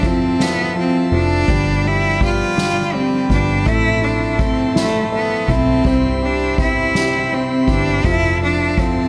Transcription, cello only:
0, 0, Header, 1, 2, 480
1, 0, Start_track
1, 0, Tempo, 728421
1, 981, Time_signature, 6, 3, 24, 8
1, 5987, End_track
2, 0, Start_track
2, 0, Title_t, "Cello"
2, 0, Program_c, 0, 42
2, 42, Note_on_c, 0, 60, 91
2, 279, Note_on_c, 0, 59, 108
2, 288, Note_off_c, 0, 60, 0
2, 510, Note_off_c, 0, 59, 0
2, 516, Note_on_c, 0, 60, 85
2, 732, Note_off_c, 0, 60, 0
2, 756, Note_on_c, 0, 62, 97
2, 1235, Note_on_c, 0, 64, 100
2, 1245, Note_off_c, 0, 62, 0
2, 1468, Note_off_c, 0, 64, 0
2, 1478, Note_on_c, 0, 65, 108
2, 1940, Note_on_c, 0, 60, 88
2, 1950, Note_off_c, 0, 65, 0
2, 2180, Note_off_c, 0, 60, 0
2, 2187, Note_on_c, 0, 62, 89
2, 2430, Note_on_c, 0, 64, 111
2, 2440, Note_off_c, 0, 62, 0
2, 2662, Note_on_c, 0, 62, 90
2, 2672, Note_off_c, 0, 64, 0
2, 2906, Note_on_c, 0, 60, 94
2, 2916, Note_off_c, 0, 62, 0
2, 3144, Note_off_c, 0, 60, 0
2, 3153, Note_on_c, 0, 57, 99
2, 3371, Note_off_c, 0, 57, 0
2, 3397, Note_on_c, 0, 59, 91
2, 3626, Note_on_c, 0, 60, 91
2, 3636, Note_off_c, 0, 59, 0
2, 4120, Note_on_c, 0, 62, 84
2, 4130, Note_off_c, 0, 60, 0
2, 4348, Note_off_c, 0, 62, 0
2, 4352, Note_on_c, 0, 64, 97
2, 4841, Note_on_c, 0, 60, 87
2, 4851, Note_off_c, 0, 64, 0
2, 5071, Note_off_c, 0, 60, 0
2, 5080, Note_on_c, 0, 62, 92
2, 5310, Note_on_c, 0, 64, 108
2, 5320, Note_off_c, 0, 62, 0
2, 5546, Note_off_c, 0, 64, 0
2, 5558, Note_on_c, 0, 62, 89
2, 5799, Note_on_c, 0, 60, 85
2, 5809, Note_off_c, 0, 62, 0
2, 5987, Note_off_c, 0, 60, 0
2, 5987, End_track
0, 0, End_of_file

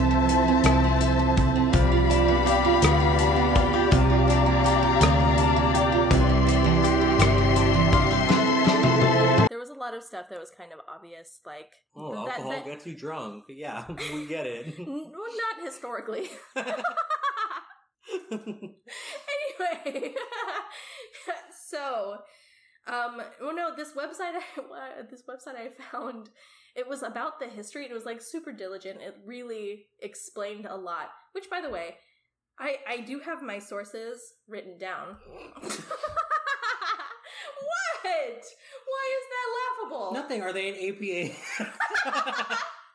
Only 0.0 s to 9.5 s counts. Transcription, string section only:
0, 0, Header, 1, 2, 480
1, 0, Start_track
1, 0, Tempo, 727273
1, 1149, Time_signature, 6, 3, 24, 8
1, 6253, End_track
2, 0, Start_track
2, 0, Title_t, "String section"
2, 0, Program_c, 0, 48
2, 0, Note_on_c, 0, 53, 67
2, 0, Note_on_c, 0, 72, 56
2, 0, Note_on_c, 0, 76, 60
2, 0, Note_on_c, 0, 81, 70
2, 1137, Note_off_c, 0, 53, 0
2, 1137, Note_off_c, 0, 76, 0
2, 1138, Note_off_c, 0, 81, 0
2, 1139, Note_off_c, 0, 72, 0
2, 1140, Note_on_c, 0, 77, 62
2, 1142, Note_on_c, 0, 67, 65
2, 1144, Note_on_c, 0, 74, 57
2, 1145, Note_on_c, 0, 83, 68
2, 2571, Note_off_c, 0, 77, 0
2, 2573, Note_off_c, 0, 83, 0
2, 2585, Note_on_c, 0, 77, 59
2, 2587, Note_on_c, 0, 82, 72
2, 4000, Note_off_c, 0, 67, 0
2, 4014, Note_off_c, 0, 77, 0
2, 4014, Note_off_c, 0, 82, 0
2, 4025, Note_on_c, 0, 67, 69
2, 4027, Note_on_c, 0, 84, 76
2, 4028, Note_on_c, 0, 76, 64
2, 5443, Note_off_c, 0, 74, 0
2, 5455, Note_off_c, 0, 67, 0
2, 5471, Note_on_c, 0, 60, 69
2, 5473, Note_on_c, 0, 69, 69
2, 5473, Note_on_c, 0, 81, 67
2, 6253, Note_off_c, 0, 60, 0
2, 6253, Note_off_c, 0, 69, 0
2, 6253, Note_off_c, 0, 76, 0
2, 6253, Note_off_c, 0, 81, 0
2, 6253, Note_off_c, 0, 84, 0
2, 6253, End_track
0, 0, End_of_file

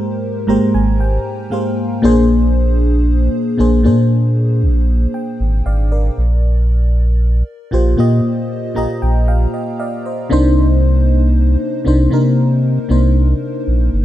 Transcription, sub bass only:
0, 0, Header, 1, 2, 480
1, 0, Start_track
1, 0, Key_signature, -3, "minor"
1, 0, Tempo, 1034483
1, 944, Time_signature, 4, 2, 24, 8
1, 6518, End_track
2, 0, Start_track
2, 0, Title_t, "Sub bass"
2, 0, Program_c, 0, 38
2, 223, Note_on_c, 0, 32, 51
2, 272, Note_off_c, 0, 32, 0
2, 345, Note_on_c, 0, 32, 81
2, 550, Note_off_c, 0, 32, 0
2, 946, Note_on_c, 0, 34, 102
2, 1527, Note_off_c, 0, 34, 0
2, 1668, Note_on_c, 0, 34, 87
2, 1788, Note_on_c, 0, 46, 96
2, 1795, Note_off_c, 0, 34, 0
2, 2147, Note_on_c, 0, 34, 93
2, 2154, Note_off_c, 0, 46, 0
2, 2352, Note_off_c, 0, 34, 0
2, 2507, Note_on_c, 0, 32, 92
2, 2609, Note_off_c, 0, 32, 0
2, 2627, Note_on_c, 0, 32, 89
2, 2831, Note_off_c, 0, 32, 0
2, 2868, Note_on_c, 0, 34, 93
2, 3447, Note_off_c, 0, 34, 0
2, 3587, Note_on_c, 0, 34, 87
2, 3689, Note_off_c, 0, 34, 0
2, 3707, Note_on_c, 0, 46, 96
2, 3809, Note_off_c, 0, 46, 0
2, 4069, Note_on_c, 0, 34, 48
2, 4116, Note_off_c, 0, 34, 0
2, 4189, Note_on_c, 0, 34, 85
2, 4393, Note_off_c, 0, 34, 0
2, 4788, Note_on_c, 0, 36, 103
2, 5367, Note_off_c, 0, 36, 0
2, 5506, Note_on_c, 0, 36, 86
2, 5608, Note_off_c, 0, 36, 0
2, 5626, Note_on_c, 0, 48, 88
2, 5934, Note_off_c, 0, 48, 0
2, 5986, Note_on_c, 0, 36, 89
2, 6191, Note_off_c, 0, 36, 0
2, 6346, Note_on_c, 0, 34, 87
2, 6448, Note_off_c, 0, 34, 0
2, 6466, Note_on_c, 0, 31, 90
2, 6518, Note_off_c, 0, 31, 0
2, 6518, End_track
0, 0, End_of_file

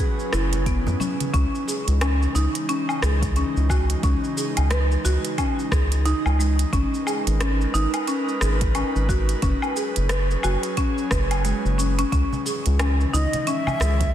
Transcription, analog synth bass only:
0, 0, Header, 1, 2, 480
1, 0, Start_track
1, 0, Tempo, 674157
1, 953, Time_signature, 4, 2, 24, 8
1, 10071, End_track
2, 0, Start_track
2, 0, Title_t, "Analog synth bass"
2, 0, Program_c, 0, 38
2, 236, Note_on_c, 0, 30, 92
2, 616, Note_on_c, 0, 42, 104
2, 627, Note_off_c, 0, 30, 0
2, 676, Note_off_c, 0, 42, 0
2, 952, Note_on_c, 0, 37, 98
2, 1041, Note_off_c, 0, 37, 0
2, 1336, Note_on_c, 0, 37, 96
2, 1614, Note_off_c, 0, 37, 0
2, 1673, Note_on_c, 0, 37, 91
2, 1762, Note_off_c, 0, 37, 0
2, 2156, Note_on_c, 0, 37, 90
2, 2451, Note_off_c, 0, 37, 0
2, 2540, Note_on_c, 0, 37, 103
2, 2816, Note_off_c, 0, 37, 0
2, 2873, Note_on_c, 0, 37, 97
2, 2962, Note_off_c, 0, 37, 0
2, 3258, Note_on_c, 0, 37, 87
2, 3535, Note_off_c, 0, 37, 0
2, 3596, Note_on_c, 0, 37, 88
2, 3683, Note_off_c, 0, 37, 0
2, 4072, Note_on_c, 0, 37, 93
2, 4369, Note_off_c, 0, 37, 0
2, 4456, Note_on_c, 0, 37, 93
2, 4734, Note_off_c, 0, 37, 0
2, 4790, Note_on_c, 0, 32, 102
2, 4880, Note_off_c, 0, 32, 0
2, 5174, Note_on_c, 0, 32, 87
2, 5453, Note_off_c, 0, 32, 0
2, 5510, Note_on_c, 0, 32, 90
2, 5600, Note_off_c, 0, 32, 0
2, 5991, Note_on_c, 0, 32, 88
2, 6289, Note_off_c, 0, 32, 0
2, 6376, Note_on_c, 0, 32, 95
2, 6654, Note_off_c, 0, 32, 0
2, 6712, Note_on_c, 0, 30, 100
2, 6801, Note_off_c, 0, 30, 0
2, 7098, Note_on_c, 0, 30, 96
2, 7375, Note_off_c, 0, 30, 0
2, 7433, Note_on_c, 0, 30, 94
2, 7522, Note_off_c, 0, 30, 0
2, 7911, Note_on_c, 0, 30, 93
2, 8209, Note_off_c, 0, 30, 0
2, 8296, Note_on_c, 0, 30, 103
2, 8574, Note_off_c, 0, 30, 0
2, 8631, Note_on_c, 0, 37, 96
2, 8721, Note_off_c, 0, 37, 0
2, 9017, Note_on_c, 0, 37, 87
2, 9295, Note_off_c, 0, 37, 0
2, 9353, Note_on_c, 0, 37, 95
2, 9442, Note_off_c, 0, 37, 0
2, 9833, Note_on_c, 0, 37, 89
2, 10071, Note_off_c, 0, 37, 0
2, 10071, End_track
0, 0, End_of_file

